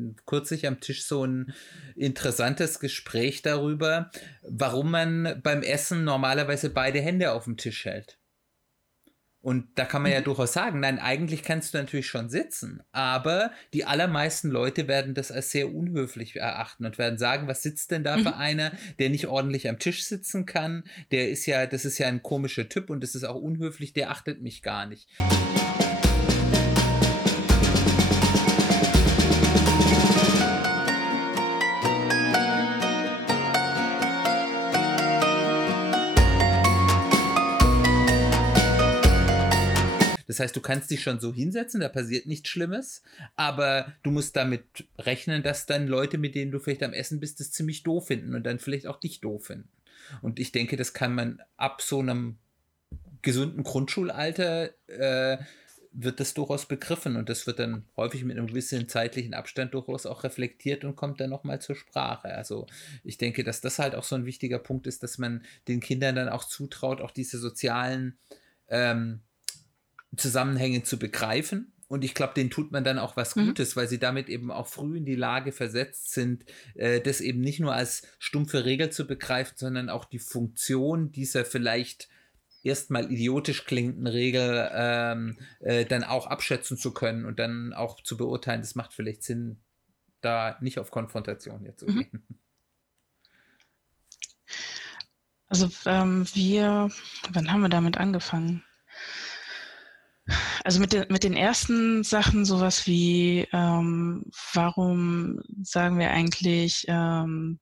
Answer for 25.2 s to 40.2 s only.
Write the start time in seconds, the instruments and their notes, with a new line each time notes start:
Already playing: fingered electric bass F#2, steel-string acoustic guitar F3 F#3 A#3 C#4, string section F#3 C#4 F#4 A#4, ukulele A#4 F#5
25.30 steel-string acoustic guitar A#3 C#4 A#4, ukulele A#5, snare, clap, tambourine
25.34 steel-string acoustic guitar F3
25.54 steel-string acoustic guitar F3 A#3 C#4 A#4, ukulele F#5, snare, closed hi-hat
25.68 clap
25.79 steel-string acoustic guitar F3 A#3 C#4 A#4, ukulele F5, snare
26.03 fingered electric bass B1, steel-string acoustic guitar B2 F#3 A#3 D#4 A#4, string section A#3 D#4, ukulele A#4, kick, snare, clap, closed hi-hat, tambourine
26.16 tambourine
26.28 fingered electric bass B1, snare
26.40 clap, tambourine
26.51 steel-string acoustic guitar F#3 A#3 D#4 A#4, ukulele D#5, snare, closed hi-hat
26.65 clap
26.76 ukulele A#5, snare, clap, tambourine
26.89 tambourine
27.00 steel-string acoustic guitar F#3 A#3 D#4 A#4, ukulele D#5, snare, closed hi-hat
27.14 clap
27.25 ukulele B4, snare
27.48 fingered electric bass F#1, steel-string acoustic guitar F#2 C#3 F3 A#3 C#4 A#4, string section F3 C#4 A#4, ukulele A#4, kick, snare, clap, closed hi-hat, tambourine
27.62 snare
27.74 snare
27.86 snare, clap, tambourine
27.96 steel-string acoustic guitar F3 A#3 C#4 A#4, ukulele F#5, snare, closed hi-hat
28.10 snare, clap
28.21 steel-string acoustic guitar F3 A#3 C#4 A#4, ukulele A#5, snare, clap, tambourine
28.34 snare, tambourine
28.45 steel-string acoustic guitar F3 A#3 C#4, ukulele F#5, snare, closed hi-hat
28.49 steel-string acoustic guitar A#4
28.58 snare, clap
28.69 steel-string acoustic guitar A#3 C#4 A#4, ukulele F5, snare
28.74 steel-string acoustic guitar F3
28.82 snare
28.93 fingered electric bass D#2, steel-string acoustic guitar D#3 F#3 A#3 D#4 F#4, string section D#3 D#4 F#4, ukulele A#4, kick, snare, clap, tambourine
29.06 snare
29.18 fingered electric bass D#2, snare
29.30 snare
29.42 steel-string acoustic guitar F#3 A#3 D#4 F#4, ukulele F#5, snare, clap
29.55 snare
29.66 ukulele A#5, snare, clap, tambourine
29.78 snare, tambourine
29.86 snare
29.90 steel-string acoustic guitar F#3 A#3 D#4 F#4, ukulele F#5, snare, tambourine
29.98 snare
30.04 snare
30.10 snare
30.15 ukulele D#5, mandolin D#5, snare
30.22 snare
30.27 snare, tambourine
30.34 snare
30.39 steel-string acoustic guitar F#2 C#3 F3 A#3 C#4 A#4, string section C#4 F4 A#4, mandolin F#5
30.64 mandolin F#5
30.85 steel-string acoustic guitar F3 A#3 C#4 A#4, mandolin A#5
31.10 steel-string acoustic guitar F3 A#3 C#4 A#4
31.33 steel-string acoustic guitar F3 A#3 C#4 A#4, mandolin A#5
31.61 mandolin B5
31.82 steel-string acoustic guitar B2 F#3 A#3 D#4 A#4, string section B2 A#3 D#4, mandolin A#5
32.10 mandolin G#5
32.31 steel-string acoustic guitar F#3 A#3 D#4 A#4, mandolin F#5
32.55 steel-string acoustic guitar A#3 D#4 A#4
32.80 steel-string acoustic guitar F#3 A#3 D#4 A#4, mandolin D#5
33.03 steel-string acoustic guitar A#3 D#4 A#4
33.27 steel-string acoustic guitar F#2 C#3 F3 A#3 C#4 A#4, string section F3 C#4 A#4, mandolin A#5
33.54 mandolin F#5
33.75 steel-string acoustic guitar F3 A#3 C#4 A#4
33.99 steel-string acoustic guitar F3 A#3 C#4 A#4, mandolin F#5
34.24 steel-string acoustic guitar F3 A#3 C#4 A#4, mandolin F5
34.72 steel-string acoustic guitar D#3 F#3 A#3 D#4 F#4, string section D#3 D#4 F#4, mandolin F#5
34.98 mandolin F5
35.20 steel-string acoustic guitar F#3 A#3 D#4 F#4, mandolin D#5
35.43 steel-string acoustic guitar A#3 D#4 F#4
35.67 steel-string acoustic guitar F#3 A#3 D#4 F#4
35.92 steel-string acoustic guitar A#3 D#4 F#4, mandolin F#5
36.16 upright piano F#1 F#2 F#3 C#4 F4 A#4 C#5, steel-string acoustic guitar F#2 C#3 F3 A#3 C#4 A#4, fingered electric bass F#2, string section F3 C#4, ukulele A#4, mandolin A#5, kick, clap, ride, tambourine
36.40 upright piano F#3 C#4 F4 A#4 C#5, ukulele F5, mandolin A#5
36.53 clap
36.64 steel-string acoustic guitar F3 A#3 C#4 A#4, upright piano F#3 C#4 F4 A#4 C#5, ukulele F#5, mandolin C#6, ride, tambourine
36.77 tambourine
36.88 steel-string acoustic guitar F3 A#3 C#4 A#4, upright piano F#3 C#4 F4 A#4 D#5, ukulele A#5, clap
37.02 tambourine
37.11 steel-string acoustic guitar F3 A#3 C#4 A#4, upright piano F#3 C#4 F4 A#4 C#5, ukulele F#5, mandolin C#6, snare, ride, tambourine
37.36 upright piano F#3 C#4 F4 A#4 D#5, ukulele F5, mandolin D#6, clap
37.49 tambourine
37.60 fingered electric bass B1, steel-string acoustic guitar B2 F#3 B3 D#4 A#4, upright piano F#3 B3 D#4 A#4 D#5, string section F#3 B3 D#4, ukulele A#4, mandolin C#6, kick, clap, ride, tambourine
37.73 clap
37.83 upright piano F#3 B3 D#4 A#4 D#5, ukulele B4, mandolin B5, ride
37.97 clap
38.06 fingered electric bass A#1, upright piano F#3 B3 D#4 A#4 F5, steel-string acoustic guitar F#3 B3 D#4 A#4, ukulele D#5, mandolin A#5, ride, tambourine
38.20 tambourine
38.31 upright piano F#3 B3 D#4 A#4 F#5, steel-string acoustic guitar D#4 A#4, ukulele A#5, clap, tambourine
38.35 steel-string acoustic guitar B3
38.44 tambourine
38.55 steel-string acoustic guitar F#3 B3 D#4 A#4, upright piano F#3 B3 D#4 A#4 F5, ukulele D#5, mandolin F#5, snare, ride, tambourine
38.79 upright piano F#3 B3 D#4 A#4 C#5, steel-string acoustic guitar B3 D#4 A#4, ukulele B4, mandolin D#5, clap
38.92 tambourine
39.03 upright piano F#1 F#2 F#3 C#4 F4 A#4 C#5, fingered electric bass F#1, steel-string acoustic guitar F#2 C#3 F3 A#3 C#4 A#4, string section F3 C#4 A#4, ukulele A#4, mandolin F#5, kick, clap, ride, tambourine
39.16 clap
39.28 upright piano F#3 C#4 F4 A#4 D#5, ukulele F5, mandolin F#5
39.40 clap
39.51 steel-string acoustic guitar F3 A#3 C#4 A#4, upright piano F#3 C#4 F4 A#4 D#5, ukulele F#5, mandolin A#5, ride, tambourine
39.64 tambourine
39.75 steel-string acoustic guitar F3 A#3 C#4 A#4, upright piano F#3 C#4 F4 A#4 C#5, ukulele A#5, clap
39.88 tambourine
39.99 steel-string acoustic guitar F3 A#3 C#4 A#4, upright piano F#3 C#4 F4 D#5, ukulele F#5, mandolin A#5, snare, ride, tambourine